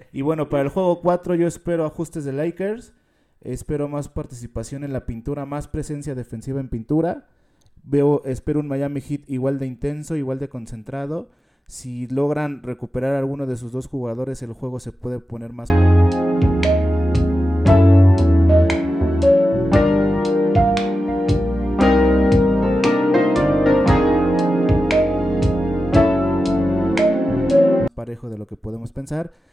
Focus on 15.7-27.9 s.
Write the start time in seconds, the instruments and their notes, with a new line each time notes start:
Already playing: analog synth bass F2, ambient pad D#3 G#3 F4, synth keys F3 C4 D#4 G#4
16.11 closed hi-hat
16.41 analog synth bass D#2, kick
16.63 marimba D#5, finger snap, closed hi-hat
17.15 kick, closed hi-hat
17.65 analog synth bass F#2, ambient pad E3 A3 F#4, synth keys F#3 C#4 E4, marimba E5, kick, closed hi-hat
17.69 synth keys A4
18.18 analog synth bass E2, closed hi-hat
18.49 marimba D#5
18.70 analog synth bass D#2, finger snap, closed hi-hat
19.01 analog synth bass D#2
19.22 marimba C#5, closed hi-hat
19.52 analog synth bass E1
19.72 analog synth bass G1, ambient pad F3 A#3 G4, synth keys G3 D4 F4, marimba D5, kick, closed hi-hat
19.76 synth keys A#4
20.25 closed hi-hat
20.55 analog synth bass A1, marimba F5, kick
20.77 finger snap, closed hi-hat
21.08 analog synth bass A#1
21.29 analog synth bass A#1, kick, closed hi-hat
21.79 analog synth bass C2, ambient pad C3 D#4, synth keys G3 C4 D#4, closed hi-hat
21.83 synth keys A#4
22.32 analog synth bass A1, kick, closed hi-hat
22.62 nylon-string guitar C4 A4
22.84 nylon-string guitar A#3 G4, synth keys D4 A#4, finger snap, closed hi-hat
23.14 nylon-string guitar A3 F4, synth keys D#4 C5
23.36 analog synth bass G1, nylon-string guitar G3 D#4, synth keys F4 D5, closed hi-hat
23.66 nylon-string guitar D#3 C4, synth keys D4 A#4
23.86 analog synth bass F1, ambient pad D#3 G#3 F4, synth keys F3 C4 D#4, kick, closed hi-hat, swell
23.90 synth keys G#4
24.39 closed hi-hat
24.69 analog synth bass F1, kick
24.91 marimba D#5, finger snap, closed hi-hat
25.42 kick, closed hi-hat
25.92 analog synth bass F#1, ambient pad E3 A3 F#4, synth keys F#3 C#4 E4, marimba E5, kick, closed hi-hat
25.96 synth keys A4
26.46 analog synth bass F#1, closed hi-hat
26.97 analog synth bass E1, marimba D#5, finger snap, closed hi-hat
27.28 analog synth bass E1
27.50 marimba C#5, closed hi-hat
27.80 analog synth bass E1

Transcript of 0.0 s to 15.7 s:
Y bueno, para el juego 4 yo espero ajustes de Lakers, espero más participación en la pintura, más presencia defensiva en pintura. Veo, espero un Miami Heat igual de intenso, igual de concentrado. Si logran recuperar a alguno de sus dos jugadores, el juego se puede poner más